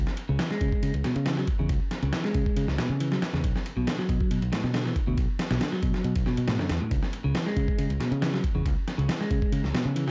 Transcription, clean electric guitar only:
0.29 0.38 C#3 loud
0.39 0.49 E3 medium
0.51 0.93 G#3 loud
1.04 1.14 B2 medium
1.26 1.36 E3 medium
1.37 1.47 F#3 medium
1.59 1.69 C#3 medium
2.03 2.12 C#3 loud
2.13 2.23 E3 medium
2.25 2.67 G#3 loud
2.78 2.88 B2 medium
3.00 3.11 E3 medium
3.12 3.21 F#3 medium
3.34 3.43 C#3 medium
3.77 3.86 B2 loud
3.87 3.97 D3 medium
3.98 4.41 F#3 loud
4.52 4.62 A2 medium
4.74 4.84 D3 medium
4.85 4.95 E3 medium
5.07 5.17 B2 medium
5.51 5.60 B2 loud
5.61 5.71 D3 medium
5.72 6.15 F#3 loud
6.26 6.36 B2 medium
6.48 6.58 B2 medium
6.59 6.69 D3 medium
6.81 6.90 A2 medium
7.24 7.34 C#3 loud
7.35 7.45 E3 medium
7.46 7.89 G#3 loud
8.00 8.10 B2 medium
8.21 8.32 E3 medium
8.33 8.43 F#3 medium
8.55 8.65 C#3 medium
8.98 9.08 C#3 loud
9.08 9.18 E3 medium
9.20 9.62 G#3 loud
9.74 9.84 B2 medium
9.96 10.06 E3 medium
10.07 10.10 F#3 medium

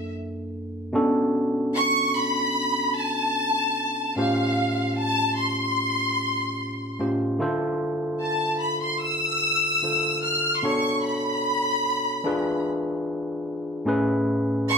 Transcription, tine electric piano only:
0.00 0.90 F#2 medium
0.00 0.90 A#3 medium
0.00 0.90 D4 medium
0.00 0.91 E4 medium
0.00 0.91 A4 medium
0.93 4.13 B2 medium
0.93 4.13 C#4 medium
0.93 4.13 D4 medium
0.93 4.14 F#4 medium
0.93 4.14 A4 medium
4.16 6.95 A2 medium
4.16 6.96 C#4 medium
4.16 6.96 F4 medium
4.16 6.96 G4 medium
4.16 6.97 C5 medium
6.99 7.40 A2 medium
6.99 7.40 C#4 medium
6.99 7.39 F4 medium
6.99 7.41 G4 medium
6.99 7.41 C5 medium
7.39 9.78 D3 medium
7.39 9.78 E4 medium
7.39 9.79 F4 medium
7.39 9.79 A4 medium
7.39 9.79 C5 medium
9.82 10.63 D3 soft
9.82 10.64 E4 soft
9.82 10.64 F4 soft
9.82 10.64 A4 soft
9.82 10.64 C5 soft
10.63 12.21 B2 medium
10.63 12.21 D4 medium
10.63 12.22 F#4 medium
10.63 12.22 A4 medium
10.63 12.22 C#5 medium
12.24 13.83 E3 medium
12.24 13.83 D4 medium
12.24 13.83 F4 medium
12.24 13.84 G#4 medium
12.24 13.84 B4 medium
13.85 14.77 A2 medium
13.85 14.77 C#4 medium
13.85 14.77 E4 medium
13.85 14.77 G#4 medium
13.85 14.77 B4 loud

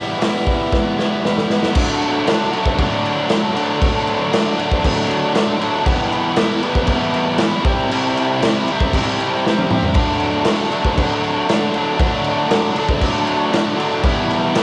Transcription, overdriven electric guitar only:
0.00 0.18 E3 medium
0.00 0.20 G3 medium
0.00 0.21 B3 medium
0.00 0.22 E4 medium
0.19 1.21 E3 medium
0.19 1.01 G3 medium
0.19 1.00 B3 medium
0.24 0.97 E4 medium
0.99 1.23 G3 medium
0.99 1.25 B3 medium
0.99 1.26 E4 medium
1.23 1.74 E3 medium
1.23 1.53 G3 medium
1.23 1.51 B3 loud
1.27 1.48 E4 loud
1.49 1.75 B3 medium
1.49 1.74 E4 medium
1.54 1.76 G3 medium
1.75 2.26 D3 medium
1.75 2.27 F#3 medium
1.75 2.27 A3 loud
1.75 2.29 D4 loud
2.27 2.51 D3 medium
2.27 2.51 F#3 loud
2.27 2.53 A3 loud
2.27 2.53 D4 loud
2.51 2.77 D3 medium
2.51 2.77 F#3 medium
2.51 2.78 A3 medium
2.51 2.78 D4 loud
2.78 3.28 D3 loud
2.78 3.28 F#3 loud
2.78 3.30 A3 loud
2.78 3.31 D4 loud
3.30 3.54 D3 medium
3.30 3.55 F#3 medium
3.30 3.55 A3 medium
3.30 3.56 D4 loud
3.55 3.79 D3 loud
3.55 3.80 F#3 medium
3.55 3.80 A3 loud
3.55 3.81 D4 medium
3.80 4.30 D3 medium
3.80 4.32 F#3 loud
3.80 4.32 A3 loud
3.80 4.33 D4 loud
4.32 4.56 D3 medium
4.32 4.57 F#3 medium
4.32 4.58 A3 loud
4.32 4.59 D4 loud
4.57 4.82 D3 medium
4.57 4.83 F#3 loud
4.57 4.84 A3 loud
4.57 4.84 D4 loud
4.83 5.33 D3 medium
4.83 5.34 F#3 loud
4.83 5.34 A3 loud
4.83 5.35 D4 loud
5.34 5.58 D3 medium
5.34 5.60 F#3 medium
5.34 5.60 A3 medium
5.34 5.60 D4 medium
5.59 5.84 D3 medium
5.59 5.85 F#3 medium
5.59 5.85 A3 loud
5.59 5.85 D4 loud
5.86 6.38 E3 loud
5.86 6.38 G3 medium
5.86 6.38 B3 loud
5.86 6.40 E4 loud
6.38 6.62 E3 medium
6.38 6.64 G3 medium
6.38 6.63 B3 medium
6.38 6.65 E4 loud
6.63 6.85 E3 medium
6.63 6.86 G3 medium
6.63 6.87 B3 loud
6.63 6.87 E4 loud
6.86 7.38 E3 loud
6.86 7.39 G3 loud
6.86 7.40 B3 loud
6.86 7.41 E4 loud
7.39 7.63 E3 medium
7.39 7.63 G3 medium
7.39 7.64 B3 medium
7.39 7.64 E4 loud
7.63 7.89 C3 loud
7.63 7.90 G3 loud
7.63 7.91 C4 loud
7.63 7.92 E4 loud
7.90 8.41 C3 loud
7.90 8.42 G3 medium
7.90 8.43 C4 loud
7.90 8.44 E4 loud
8.42 8.68 C3 medium
8.42 8.69 G3 loud
8.42 8.70 C4 medium
8.42 8.71 E4 loud
8.69 8.94 C3 medium
8.69 8.94 G3 medium
8.69 8.95 C4 medium
8.69 8.96 E4 loud
8.95 9.45 C3 loud
8.95 9.46 G3 loud
8.95 9.46 C4 loud
8.95 9.47 E4 loud
9.46 9.69 C3 medium
9.46 9.70 G3 medium
9.46 9.72 C4 loud
9.46 9.72 E4 medium
9.71 9.94 C3 medium
9.71 9.95 G3 medium
9.71 9.96 C4 loud
9.71 9.96 E4 medium
9.95 10.45 D3 medium
9.95 10.46 F#3 loud
9.95 10.48 A3 medium
9.95 10.48 D4 medium
10.46 10.71 D3 medium
10.46 10.72 F#3 medium
10.46 10.73 A3 loud
10.46 10.73 D4 medium
10.72 10.95 D3 medium
10.72 10.96 F#3 loud
10.72 10.98 A3 medium
10.72 10.97 D4 medium
10.96 11.46 D3 loud
10.96 11.48 F#3 loud
10.96 11.48 A3 loud
10.96 11.49 D4 loud
11.48 11.73 D3 medium
11.48 11.74 F#3 medium
11.48 11.75 A3 medium
11.48 11.75 D4 loud
11.74 11.96 D3 medium
11.74 11.98 F#3 loud
11.74 11.98 A3 medium
11.74 11.99 D4 loud
11.98 12.47 D3 medium
11.98 12.48 F#3 medium
11.98 12.49 A3 loud
11.98 12.49 D4 loud
12.48 12.75 D3 medium
12.48 12.75 F#3 medium
12.48 12.77 A3 medium
12.48 12.78 D4 loud
12.76 13.00 D3 medium
12.76 13.01 F#3 medium
12.76 13.02 A3 medium
12.76 13.02 D4 loud
13.01 13.50 D3 medium
13.01 13.51 F#3 loud
13.01 13.52 A3 loud
13.01 13.53 D4 loud
13.51 13.75 D3 medium
13.51 13.76 F#3 medium
13.51 13.77 A3 medium
13.51 13.77 D4 loud
13.76 14.02 D3 medium
13.76 14.02 F#3 medium
13.76 14.03 A3 medium
13.76 14.02 D4 loud
14.03 14.55 E3 medium
14.03 14.56 G3 loud
14.03 14.55 B3 loud
14.03 14.56 E4 loud
14.55 14.62 E3 medium
14.55 14.62 G3 loud
14.55 14.62 B3 loud
14.55 14.62 E4 medium

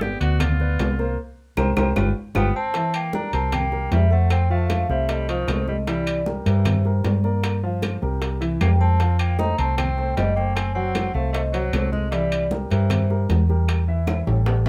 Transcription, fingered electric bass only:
0.00 0.15 G1 medium
0.21 0.75 D2 medium
0.79 1.16 C2 medium
1.57 1.72 C2 medium
1.77 1.91 C2 medium
1.97 2.11 G1 loud
2.35 2.50 G1 medium
3.33 3.88 C2 medium
3.91 4.83 F2 medium
4.89 5.44 C2 medium
5.48 6.40 C2 medium
6.46 7.01 G2 medium
7.04 7.96 G2 medium
8.03 8.57 C2 medium
8.61 9.53 F2 medium
9.59 10.13 C2 medium
10.17 11.09 F#1 medium
11.15 11.69 C2 medium
11.73 12.65 C2 medium
12.71 13.25 G2 medium
13.29 14.21 E2 medium
14.27 14.68 A1 medium

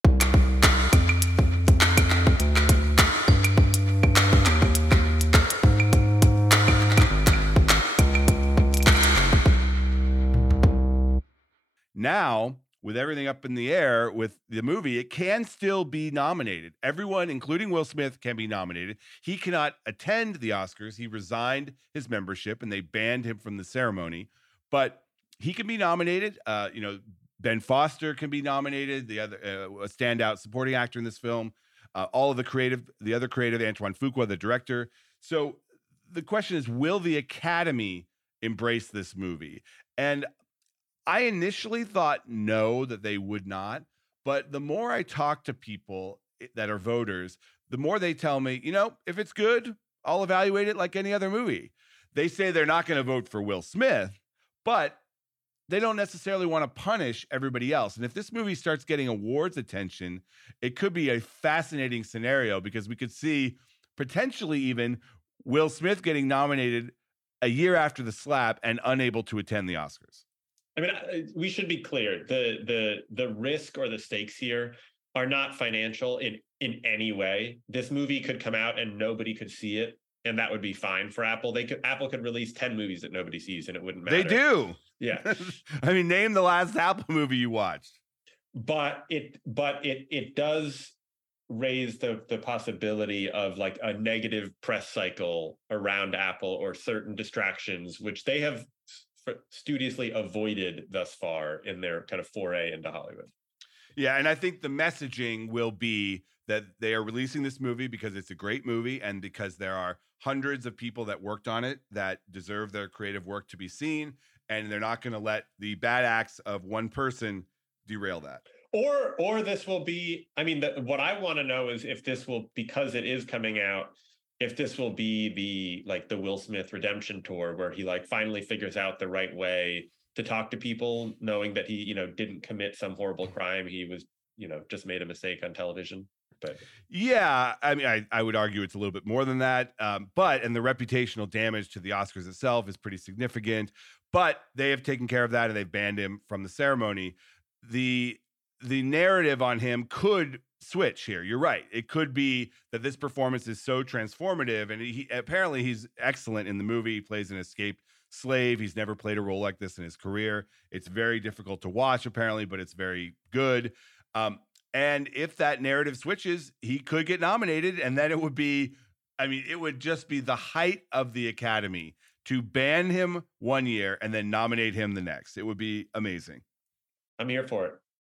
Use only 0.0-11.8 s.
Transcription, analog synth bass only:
0.05 0.88 C2 loud
0.93 2.35 F2 loud
2.40 3.09 D2 loud
3.28 4.47 G2 loud
4.46 5.44 D#2 loud
5.63 7.06 G#2 loud
7.10 7.80 G#1 loud
7.99 9.16 C#2 loud
9.16 9.40 F#1 medium
9.46 11.18 C2 loud

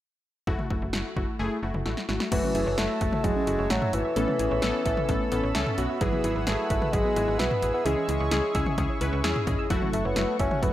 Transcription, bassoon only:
2.32 2.80 E3 loud
2.78 3.26 A3 loud
3.25 3.72 G#3 loud
3.71 3.95 F#3 loud
3.94 5.78 E3 loud
6.01 6.49 E3 medium
6.47 6.94 A3 loud
6.93 7.41 G#3 loud
7.39 7.73 B3 loud
7.74 7.87 B3 loud
7.85 8.78 G#3 loud
9.93 10.07 A3 medium
10.05 10.39 B3 medium
10.40 10.64 C#4 medium
10.62 10.72 B3 loud

